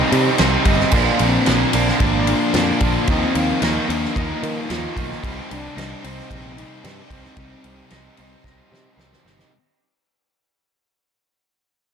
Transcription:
Already playing: overdriven electric guitar C3 G3 C4 D#4, clean electric guitar G3, distorted electric guitar G3 C4
0.12 picked electric bass C3, distorted electric guitar G3 C4, ride
0.38 picked electric bass C2, overdriven electric guitar C3 G3 C4 D#4, snare, ride
0.65 picked electric bass G1, overdriven electric guitar C3 G3 C4 D#4, kick, ride
0.80 snare
0.91 picked electric bass A#1, overdriven electric guitar A#2 D3 F3 A#3 D4, kick, crash
1.19 picked electric bass A#1, distorted electric guitar F3 A#3, soft synth lead C4, ride
1.46 picked electric bass A#1, overdriven electric guitar A#2 D3 F3 A#3 D4, snare, ride
1.73 picked electric bass A#1, overdriven electric guitar A#2 D3 F3 A#3 D4, soft synth lead A#3, ride
1.89 snare
2.00 picked electric bass G#1, overdriven electric guitar A#2 D3 F3 A#3 D4, kick, ride
2.27 distorted electric guitar F3 A#3, soft synth lead D4, ride
2.54 picked electric bass F2, overdriven electric guitar A#2 D3 F3 A#3 D4, snare, ride
2.80 picked electric bass A#1, overdriven electric guitar A#2 D3 F3 A#3 D4, soft synth lead D4, kick, ride
3.07 picked electric bass D#2, overdriven electric guitar D#3 F3 A#3 D#4, soft synth lead C4, kick, ride
3.34 picked electric bass D#2, distorted electric guitar A#3 D#4, ride
3.61 picked electric bass D#2, overdriven electric guitar D#3, soft synth lead A#3, clean electric guitar D#4, snare, ride
3.65 overdriven electric guitar D#3 F3 A#3 D#4
3.88 picked electric bass D#2, overdriven electric guitar D#3 F3 D#4, soft synth lead D4, ride
3.92 overdriven electric guitar A#3 D#4
4.05 snare
4.16 picked electric bass D#2, overdriven electric guitar D#3 F3 A#3 D#4, soft synth lead D#4, kick, ride
4.42 picked electric bass D#3, clean electric guitar F3, distorted electric guitar A#3 D#4, ride
4.70 picked electric bass D#2, overdriven electric guitar D#3 F3 A#3 D#4, soft synth lead F4, snare, ride
4.95 picked electric bass B1, overdriven electric guitar D#3 F3 A#3 D#4, kick, ride
4.99 overdriven electric guitar D#4
5.11 snare
5.24 picked electric bass C2, overdriven electric guitar C3 G3 C4 D#4, kick, ride
5.50 picked electric bass C2, distorted electric guitar G3 C4, soft synth lead D4, ride
5.77 picked electric bass C2, overdriven electric guitar C3 G3 C4 D#4, snare, ride
6.04 picked electric bass C2, overdriven electric guitar C3 G3 C4 D#4, soft synth lead C4, ride
6.20 snare
6.30 picked electric bass A#1, overdriven electric guitar C3 G3 C4 D#4, kick, ride
6.57 distorted electric guitar G3 C4, soft synth lead D#4, ride
6.83 picked electric bass G2, overdriven electric guitar C3 G3 C4 D#4, soft synth lead D4, snare, ride
7.10 picked electric bass C2, overdriven electric guitar C3 G3 C4 D#4, soft synth lead C4, kick, ride
7.24 snare
7.37 picked electric bass C2, overdriven electric guitar C3 G3 C4 D#4, kick, ride
7.64 picked electric bass C2, distorted electric guitar G3 C4, ride
7.90 picked electric bass C2, overdriven electric guitar C3 G3 C4 D#4, snare, ride
8.17 picked electric bass C2, overdriven electric guitar C3 D#4, ride
8.21 overdriven electric guitar G3 C4 D#4
8.44 picked electric bass C2, overdriven electric guitar C3 G3 C4 D#4, kick, snare
8.71 picked electric bass C3, distorted electric guitar G3 C4, snare
8.97 picked electric bass C2, overdriven electric guitar C3 G3 C4 D#4, snare
9.13 snare
9.25 picked electric bass G1, overdriven electric guitar C3 G3 C4 D#4, snare
9.39 snare

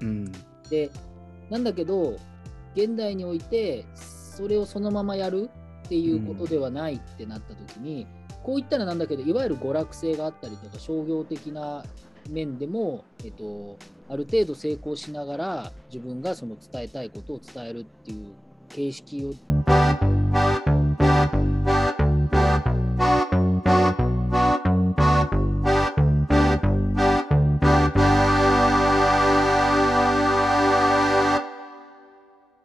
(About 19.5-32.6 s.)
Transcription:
Already playing: analog synth bass D2
19.67 analog synth bass D2, accordion B3 D4 G4
20.01 analog synth bass G1
20.33 accordion B3 D4 G4
20.67 analog synth bass D2
21.00 analog synth bass D2, accordion B3 D4 G4
21.33 analog synth bass G1
21.66 accordion B3 D4 G4
21.99 analog synth bass D2
22.32 analog synth bass D2, accordion B3 D4 G4
22.66 analog synth bass B1
22.99 accordion B3 D4 F#4
23.32 analog synth bass F#2
23.65 analog synth bass F#2, accordion B3 D4 F#4
23.99 analog synth bass B1
24.31 accordion B3 D4 F#4
24.65 analog synth bass F#2
24.98 analog synth bass D2, accordion B3 D4 F#4
25.32 analog synth bass G1
25.64 accordion B3 D4 G4
25.97 analog synth bass D2
26.30 analog synth bass D2, accordion B3 D4 G4
26.63 analog synth bass G1
26.97 accordion B3 D4 G4
27.31 analog synth bass D2
27.62 analog synth bass D2, accordion B3 D4 G4
27.95 analog synth bass G1, accordion B3 D4 G4

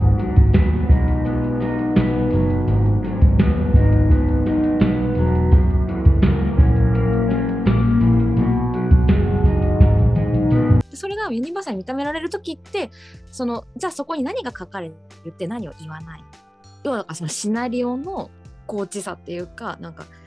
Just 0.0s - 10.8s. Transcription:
Already playing: fingered electric bass G#1, clean electric guitar G#2 F#3 B3 D#4
0.01 closed hi-hat
0.18 clean electric guitar F#3, closed hi-hat
0.36 fingered electric bass G#1, kick, closed hi-hat
0.53 fingered electric bass D#2, clean electric guitar B3, snare, closed hi-hat, tambourine
0.89 fingered electric bass B1, clean electric guitar D#4, kick, closed hi-hat, tambourine
1.08 closed hi-hat
1.25 clean electric guitar B3, closed hi-hat, tambourine
1.44 closed hi-hat
1.60 clean electric guitar D#4, snare, closed hi-hat, tambourine
1.79 closed hi-hat
1.96 fingered electric bass B1, clean electric guitar B3, snare, closed hi-hat, tambourine
2.31 fingered electric bass F#1, clean electric guitar F#3, closed hi-hat, tambourine
2.50 closed hi-hat
2.68 fingered electric bass G#1, clean electric guitar G#2, closed hi-hat, tambourine
2.86 closed hi-hat
3.03 clean electric guitar F#3, closed hi-hat, tambourine
3.21 fingered electric bass G#1, kick, closed hi-hat
3.38 fingered electric bass D#2, clean electric guitar B3, snare, closed hi-hat, tambourine
3.74 fingered electric bass G#1, clean electric guitar D#4, kick, closed hi-hat, tambourine
3.92 closed hi-hat
4.10 clean electric guitar B3, kick, closed hi-hat, tambourine
4.28 closed hi-hat
4.46 clean electric guitar D#4, snare, closed hi-hat, tambourine
4.64 closed hi-hat
4.80 fingered electric bass B1, clean electric guitar B3, snare, closed hi-hat, tambourine
5.15 fingered electric bass E1, clean electric guitar F#3, closed hi-hat, tambourine
5.35 closed hi-hat
5.51 fingered electric bass F#1, clean electric guitar F#2, kick, closed hi-hat, tambourine
5.71 closed hi-hat
5.88 clean electric guitar E3, closed hi-hat
6.05 fingered electric bass F#1, kick, closed hi-hat
6.22 fingered electric bass C#2, clean electric guitar A#3, snare, closed hi-hat, tambourine
6.58 fingered electric bass A#1, clean electric guitar C#4, kick, closed hi-hat, tambourine
6.76 closed hi-hat
6.93 clean electric guitar A#3, closed hi-hat
7.13 closed hi-hat
7.28 clean electric guitar C#4, snare, closed hi-hat, tambourine
7.49 closed hi-hat
7.65 fingered electric bass A#1, clean electric guitar A#3, snare, closed hi-hat, tambourine
8.01 fingered electric bass A#1, clean electric guitar E3, closed hi-hat, tambourine
8.20 closed hi-hat
8.37 fingered electric bass B1, clean electric guitar B2, closed hi-hat, tambourine
8.74 clean electric guitar F#3, closed hi-hat
8.91 fingered electric bass B1, kick, closed hi-hat
9.08 fingered electric bass F#1, clean electric guitar G#3, snare, closed hi-hat, tambourine
9.44 fingered electric bass F#1, clean electric guitar D#4, kick, closed hi-hat, tambourine
9.62 closed hi-hat
9.80 fingered electric bass G#1, clean electric guitar G#2, kick, snare, closed hi-hat
9.97 fingered electric bass A#1, closed hi-hat
10.15 clean electric guitar D#4, closed hi-hat, high tom, tambourine
10.33 fingered electric bass B1, closed hi-hat
10.50 clean electric guitar B3, closed hi-hat, mid tom, tambourine
10.69 fingered electric bass A#1, closed hi-hat, mid tom

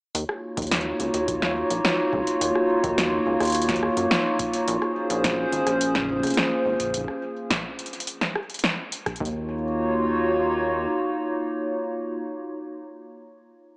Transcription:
0.15 analog synth bass D#2, ambient pad A#3 D#4 F4 F#4 C#5, closed hi-hat
0.29 cross-stick
0.57 analog synth bass D#2, kick, closed hi-hat
0.62 closed hi-hat
0.67 closed hi-hat
0.72 snare, closed hi-hat
0.81 closed hi-hat
1.00 analog synth bass C#2, closed hi-hat
1.14 analog synth bass D#2, closed hi-hat
1.28 kick, closed hi-hat
1.42 snare
1.70 analog synth bass A#1, closed hi-hat
1.85 cross-stick, snare
2.13 analog synth bass C#2, kick
2.27 closed hi-hat
2.41 analog synth bass D#2, closed hi-hat
2.55 cross-stick
2.84 analog synth bass D#2, kick, closed hi-hat
2.98 snare, closed hi-hat
3.26 analog synth bass C#2
3.40 analog synth bass D#2, cross-stick, closed hi-hat
3.43 closed hi-hat
3.45 closed hi-hat
3.47 closed hi-hat
3.50 closed hi-hat
3.52 closed hi-hat
3.55 closed hi-hat
3.62 closed hi-hat
3.69 kick, snare, closed hi-hat
3.76 closed hi-hat
3.83 cross-stick
3.97 analog synth bass F#2, closed hi-hat
4.11 snare
4.39 kick, closed hi-hat
4.53 closed hi-hat
4.67 analog synth bass A#1, ambient pad C#4 G#4 C5, closed hi-hat
4.82 cross-stick
5.10 analog synth bass A#1, closed hi-hat
5.24 kick, snare, closed hi-hat
5.53 analog synth bass G#1, closed hi-hat
5.67 analog synth bass A#1, cross-stick, closed hi-hat
5.81 closed hi-hat
5.95 kick, snare
5.98 kick
6.02 kick
6.06 kick
6.09 kick
6.13 kick
6.16 kick
6.20 analog synth bass F1, kick, cross-stick, closed hi-hat
6.27 closed hi-hat
6.30 closed hi-hat
6.34 snare, closed hi-hat
6.66 analog synth bass G#1
6.80 kick, closed hi-hat
6.83 kick
6.87 kick
6.90 kick
6.94 kick, closed hi-hat
6.97 kick
7.01 kick
7.05 kick, cross-stick
7.51 kick, snare, closed hi-hat
7.79 closed hi-hat
7.86 closed hi-hat
7.93 closed hi-hat
8.00 closed hi-hat
8.07 closed hi-hat
8.21 snare
8.36 cross-stick
8.50 closed hi-hat
8.54 closed hi-hat
8.59 closed hi-hat
8.64 snare
8.92 closed hi-hat
9.06 kick, cross-stick, closed hi-hat
9.16 closed hi-hat
9.20 analog synth bass D#2, ambient pad A#3 D#4 F4 F#4 C#5, kick
9.25 closed hi-hat

